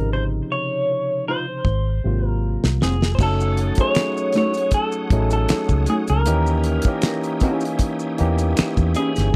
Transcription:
0.00 0.40 G#1 medium
0.00 1.11 C3 medium
0.00 1.10 C#3 medium
0.00 1.11 F3 medium
0.00 1.12 D#4 medium
0.00 0.13 A#4 medium
0.13 0.23 C5 loud
0.52 1.28 C#5 medium
0.90 muted nylon-string guitar stroke soft
1.28 1.44 D#4 medium
1.28 1.45 F4 medium
1.28 2.27 C5 medium
1.28 1.46 C5 medium
1.65 1.99 G#1 medium
1.65 kick medium
2.04 2.55 G#1 medium
2.04 3.07 C3 medium
2.04 3.07 F#3 medium
2.04 3.08 A#3 medium
2.04 3.08 F4 medium
2.27 2.77 A#4 medium
2.64 2.79 C2 medium
2.64 snare medium
2.82 3.15 F1 medium
2.82 2.94 F#3 soft
2.82 2.95 C4 soft
2.82 2.95 F4 medium
2.82 3.14 G#4 medium
2.82 snare medium
3.02 snare medium
3.15 3.20 C5 medium
3.15 6.23 C#5 medium
3.15 6.23 F#5 medium
3.15 6.23 D#6 medium
3.15 kick loud
3.15 crash loud
3.19 3.70 F#1 loud
3.19 3.71 F#3 medium
3.19 3.71 A3 medium
3.19 3.72 C#4 medium
3.19 3.72 D#4 medium
3.19 3.72 A4 medium
3.19 3.80 A4 medium
3.19 maracas medium
3.40 maracas medium
3.57 closed hi-hat medium
3.75 4.97 F#3 medium
3.75 4.97 A3 medium
3.75 kick medium
3.75 closed hi-hat medium
3.75 maracas soft
3.80 4.98 C#4 medium
3.80 4.98 D#4 medium
3.80 4.98 G#4 medium
3.80 4.36 C#5 loud
3.95 finger snap medium
3.95 muted nylon-string guitar stroke soft
3.95 snare loud
3.95 closed hi-hat medium
3.95 maracas medium
4.17 maracas soft
4.33 4.52 A3 medium
4.33 4.52 D#4 medium
4.33 snare soft
4.33 closed hi-hat medium
4.33 maracas soft
4.37 4.53 F#4 loud
4.37 4.74 C#5 loud
4.54 closed hi-hat soft
4.54 maracas soft
4.71 5.32 A4 loud
4.71 kick medium
4.71 closed hi-hat medium
4.71 maracas medium
4.92 maracas soft
5.10 5.45 A1 medium
5.10 6.14 F#3 medium
5.10 6.15 A3 medium
5.10 6.15 C#4 medium
5.10 6.15 D#4 medium
5.10 5.19 G#4 medium
5.10 kick loud
5.10 closed hi-hat medium
5.20 6.19 A4 medium
5.30 5.85 A4 medium
5.30 closed hi-hat soft
5.30 maracas medium
5.49 finger snap medium
5.49 muted fingered electric bass stroke soft
5.49 snare loud
5.49 closed hi-hat medium
5.49 maracas medium
5.69 5.85 C#2 medium
5.69 kick medium
5.69 maracas soft
5.86 6.02 A3 soft
5.86 6.02 D#4 medium
5.86 5.95 G#4 medium
5.86 closed hi-hat medium
5.86 maracas soft
5.90 6.03 F#4 medium
6.08 6.29 C#2 medium
6.08 7.56 A#4 medium
6.08 closed hi-hat medium
6.08 maracas soft
6.25 6.79 D#2 medium
6.25 6.78 E3 medium
6.25 6.78 A#3 medium
6.25 6.79 C#4 medium
6.25 6.79 D#4 medium
6.25 6.79 G4 medium
6.25 9.30 C#5 medium
6.25 9.30 E5 medium
6.25 9.30 G5 medium
6.25 9.30 D#6 medium
6.25 closed hi-hat loud
6.25 maracas medium
6.46 maracas soft
6.64 closed hi-hat medium
6.82 7.36 E3 medium
6.82 kick medium
6.82 closed hi-hat medium
6.82 maracas soft
6.86 7.36 A#3 medium
6.86 7.36 C#4 medium
6.86 7.37 D#4 medium
6.86 7.37 G4 medium
7.02 finger snap medium
7.02 snare loud
7.02 maracas medium
7.03 finger snap medium
7.03 muted nylon-string guitar stroke soft
7.03 closed hi-hat medium
7.24 closed hi-hat soft
7.24 maracas soft
7.40 8.10 E3 medium
7.40 8.11 A#3 medium
7.40 7.63 C#4 medium
7.40 8.11 C#4 medium
7.40 8.11 D#4 medium
7.40 7.63 E4 medium
7.40 7.64 G4 medium
7.40 kick medium
7.40 closed hi-hat medium
7.40 maracas soft
7.44 8.12 A#4 medium
7.56 8.36 G#4 medium
7.61 maracas soft
7.65 closed hi-hat medium
7.79 kick medium
7.79 closed hi-hat medium
7.79 maracas medium
7.99 maracas soft
8.18 8.53 E2 loud
8.18 9.21 E3 medium
8.18 9.22 A#3 medium
8.18 9.22 C#4 medium
8.18 9.23 D#4 medium
8.18 9.23 G4 loud
8.18 closed hi-hat medium
8.38 closed hi-hat medium
8.38 maracas medium
8.57 finger snap medium
8.57 snare loud
8.57 closed hi-hat medium
8.57 maracas medium
8.59 finger snap medium
8.59 muted fingered electric bass stroke soft
8.77 8.93 E2 medium
8.77 kick medium
8.77 maracas soft
8.95 9.10 C#4 medium
8.95 9.36 G#4 medium
8.95 closed hi-hat medium
8.95 maracas medium
8.99 9.11 E4 medium
8.99 9.11 G4 medium
9.16 9.33 G1 medium
9.16 snare soft
9.16 closed hi-hat medium
9.16 maracas soft

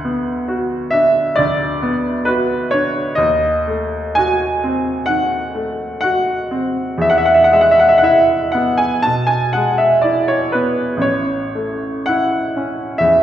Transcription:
0.00 1.32 D2 soft
0.00 0.92 F#5 medium
0.05 0.76 B3 soft
0.48 1.20 F#4 soft
0.91 1.66 D4 soft
0.91 1.37 E5 medium
1.36 3.15 D2 soft
1.36 2.27 D5 medium
1.83 2.55 B3 soft
2.25 3.00 F#4 soft
2.25 2.71 B4 medium
2.71 3.19 D4 soft
2.71 3.17 C#5 medium
3.15 5.04 D#2 medium
3.15 4.16 D#5 medium
3.68 4.46 A3 soft
4.15 4.91 F#4 soft
4.15 5.08 G#5 medium
4.64 5.36 C4 soft
5.06 5.84 D#3 soft
5.06 5.99 F#5 medium
5.55 6.32 A3 soft
6.01 6.82 F#4 soft
6.01 7.00 F#5 medium
6.51 7.01 C4 soft
6.98 8.99 E2 soft
6.98 7.10 E5 medium
7.10 7.19 F#5 medium
7.18 7.27 E5 medium
7.25 7.35 F#5 medium
7.34 7.44 E5 medium
7.44 7.53 F#5 medium
7.52 8.33 G#3 soft
7.52 7.62 E5 medium
7.61 7.71 F#5 medium
7.71 7.80 E5 medium
7.79 7.88 F#5 medium
7.89 7.97 E5 medium
7.98 8.06 F#5 medium
8.02 8.84 E4 soft
8.02 8.53 E5 medium
8.52 9.36 B3 soft
8.52 8.78 F#5 medium
8.78 9.04 G#5 medium
9.03 9.86 B2 soft
9.03 9.29 A5 medium
9.27 9.54 G#5 medium
9.53 10.35 G#3 soft
9.53 9.79 F#5 medium
9.78 10.04 E5 medium
10.02 10.84 E4 soft
10.02 10.28 D5 medium
10.28 10.54 C#5 medium
10.52 11.04 B3 soft
10.52 11.03 B4 medium
10.97 12.94 A1 soft
11.02 12.07 C#5 medium
11.55 12.38 A3 soft
12.06 12.84 E4 soft
12.06 13.00 F#5 medium
12.56 13.22 C#4 soft
12.98 13.22 E2 soft
12.98 13.22 E5 medium

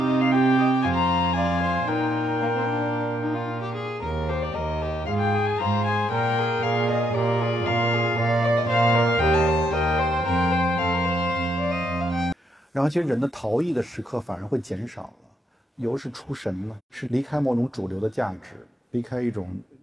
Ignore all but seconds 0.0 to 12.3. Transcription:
0.00 0.86 C3 medium
0.00 0.35 D#4 medium
0.00 0.30 G4 soft
0.06 0.22 D#5 medium
0.21 0.33 F5 medium
0.31 0.85 G4 medium
0.31 0.58 G4 medium
0.31 0.82 G5 medium
0.59 0.67 D#5 soft
0.82 1.88 F2 soft
0.82 1.34 F4 soft
0.82 1.35 C5 medium
0.82 0.88 G#5 medium
0.95 1.35 A#5 medium
1.33 1.87 F4 soft
1.33 1.62 D5 medium
1.33 1.89 G#5 medium
1.62 1.90 C5 soft
1.87 3.78 A#2 soft
1.87 2.36 D#4 soft
1.87 3.75 A#4 soft
1.87 3.48 G5 medium
2.42 2.47 A#3 soft
2.56 2.67 C4 soft
2.68 3.21 D4 soft
3.22 3.36 D#4 soft
3.34 3.61 F4 soft
3.62 3.74 G4 soft
3.74 4.01 G#4 soft
4.02 4.49 D#2 soft
4.02 4.31 A#4 soft
4.28 4.56 G4 soft
4.28 4.44 C5 soft
4.43 4.56 D5 soft
4.54 5.01 D#2 soft
4.54 4.84 A#4 soft
4.54 5.06 D#5 medium
4.82 5.06 G4 soft
5.06 5.54 G#2 soft
5.06 5.36 F4 soft
5.06 5.61 G#4 soft
5.06 5.12 F5 medium
5.19 5.48 G5 medium
5.34 5.62 G#4 soft
5.46 5.60 G#5 medium
5.59 6.06 G#2 soft
5.59 5.89 F4 soft
5.59 6.11 C5 soft
5.59 5.85 A#5 medium
5.85 6.12 G#4 soft
5.85 6.11 G#5 medium
6.11 6.57 A#2 soft
6.11 6.65 A#4 soft
6.11 6.40 A#4 soft
6.11 6.64 G5 medium
6.39 6.66 G#4 soft
6.62 7.08 A#2 medium
6.62 7.16 G#4 soft
6.62 6.90 A#4 soft
6.62 6.89 F5 medium
6.89 7.15 G#4 soft
6.89 7.16 D#5 medium
7.14 7.60 A#2 medium
7.14 7.41 G4 soft
7.14 7.43 A#4 soft
7.14 7.68 D5 medium
7.39 8.17 F4 medium
7.39 7.69 G#4 soft
7.66 8.12 A#2 medium
7.66 7.95 A#4 soft
7.66 8.18 F5 medium
7.94 8.18 G#4 soft
8.17 8.63 A#2 medium
8.17 8.68 D5 medium
8.17 8.45 F5 soft
8.44 8.71 D5 soft
8.44 8.49 D5 medium
8.57 8.62 D#5 medium
8.68 9.14 A#2 medium
8.68 8.97 C5 medium
8.68 9.21 F5 medium
8.68 8.96 F5 soft
8.95 9.23 A#4 medium
8.95 9.20 D5 soft
9.19 9.67 D#2 medium
9.19 9.74 G4 medium
9.19 9.48 D#5 soft
9.19 9.35 G5 medium
9.34 9.73 A5 medium
9.46 9.75 C5 soft
9.72 10.19 D#2 medium
9.72 10.00 A#4 medium
9.72 10.00 D#5 soft
9.72 10.25 G5 medium
9.98 10.25 C5 soft
9.98 10.24 C5 soft
10.25 10.73 F2 medium
10.25 10.53 A#4 soft
10.25 12.09 C5 medium
10.25 10.80 G5 medium
10.52 10.78 C5 soft
10.78 11.27 F2 soft
10.78 10.95 A4 soft
10.78 11.86 F5 medium
10.93 11.06 A#4 soft
11.05 11.59 C5 soft
11.33 11.80 F2 soft
11.60 11.73 D5 soft
11.71 12.02 D#5 soft
11.86 12.32 F2 soft
12.00 12.11 F5 soft
12.12 12.32 G5 soft

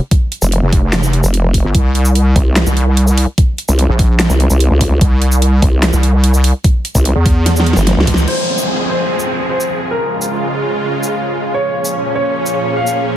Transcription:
0.11 kick loud
0.11 closed hi-hat medium
0.32 closed hi-hat soft
0.42 0.61 F1 medium
0.42 shaker medium
0.52 closed hi-hat medium
0.62 1.22 F1 loud
0.73 kick loud
0.73 open hi-hat medium
0.93 snare loud
0.93 clap medium
0.93 closed hi-hat medium
1.03 shaker medium
1.13 closed hi-hat medium
1.24 1.63 F1 loud
1.24 shaker medium
1.34 closed hi-hat medium
1.54 kick medium
1.54 open hi-hat medium
1.64 1.73 G1 loud
1.75 2.34 C2 loud
1.75 kick loud
1.75 closed hi-hat medium
1.95 closed hi-hat medium
2.05 shaker medium
2.15 closed hi-hat medium
2.36 2.65 C2 medium
2.36 kick loud
2.36 open hi-hat medium
2.56 snare loud
2.56 clap medium
2.56 closed hi-hat medium
2.67 3.26 C2 loud
2.67 shaker medium
2.77 closed hi-hat medium
2.97 closed hi-hat medium
3.07 shaker medium
3.18 open hi-hat medium
3.38 kick loud
3.38 closed hi-hat medium
3.58 closed hi-hat medium
3.69 3.87 C2 loud
3.69 shaker medium
3.79 closed hi-hat medium
3.89 4.28 A#1 loud
3.99 kick loud
3.99 open hi-hat medium
4.20 snare loud
4.20 clap medium
4.20 closed hi-hat medium
4.30 4.49 C2 loud
4.30 shaker medium
4.40 closed hi-hat medium
4.50 4.69 C2 loud
4.50 shaker medium
4.60 closed hi-hat medium
4.71 5.00 C#2 loud
4.81 kick medium
4.81 open hi-hat medium
5.01 5.61 C2 loud
5.01 kick loud
5.01 closed hi-hat medium
5.22 closed hi-hat medium
5.32 shaker medium
5.42 closed hi-hat medium
5.62 5.91 C2 loud
5.62 kick loud
5.62 open hi-hat medium
5.83 snare loud
5.83 clap medium
5.83 closed hi-hat medium
5.93 6.53 C2 loud
5.93 shaker medium
6.03 closed hi-hat medium
6.24 closed hi-hat medium
6.34 shaker medium
6.44 open hi-hat loud
6.64 kick loud
6.64 closed hi-hat medium
6.85 closed hi-hat medium
6.95 7.14 C2 loud
6.95 kick medium
6.95 shaker medium
7.05 closed hi-hat medium
7.15 7.75 E2 loud
7.26 kick loud
7.26 open hi-hat medium
7.46 snare medium
7.46 closed hi-hat medium
7.56 snare medium
7.56 shaker medium
7.66 closed hi-hat medium
7.73 7.95 G1 loud
7.73 snare medium
7.73 shaker medium
7.87 snare medium
7.87 closed hi-hat medium
7.97 8.06 C#2 loud
7.97 snare loud
8.07 8.26 C#2 loud
8.07 kick medium
8.07 open hi-hat loud
8.14 snare loud
8.14 shaker medium
8.28 9.89 F3 medium
8.28 9.89 C4 medium
8.28 9.89 G#4 medium
8.28 13.16 G#4 medium
8.28 8.81 C5 medium
8.28 crash medium
8.28 downlifter medium
8.51 13.16 F5 medium
8.58 shaker medium
8.89 9.42 C5 medium
9.20 shaker medium
9.50 9.74 C5 medium
9.60 shaker soft
9.91 11.53 C#3 medium
9.91 11.53 G#3 medium
9.91 11.53 F4 medium
9.91 11.46 A#4 medium
10.15 13.16 C#5 medium
10.22 shaker medium
11.03 shaker soft
11.54 13.16 A#2 medium
11.54 13.16 F3 medium
11.54 13.16 A#3 medium
11.54 13.16 C#4 medium
11.54 12.07 C#5 medium
11.85 shaker medium
12.15 12.69 C#5 medium
12.46 shaker medium
12.77 13.00 F5 medium
12.87 shaker soft

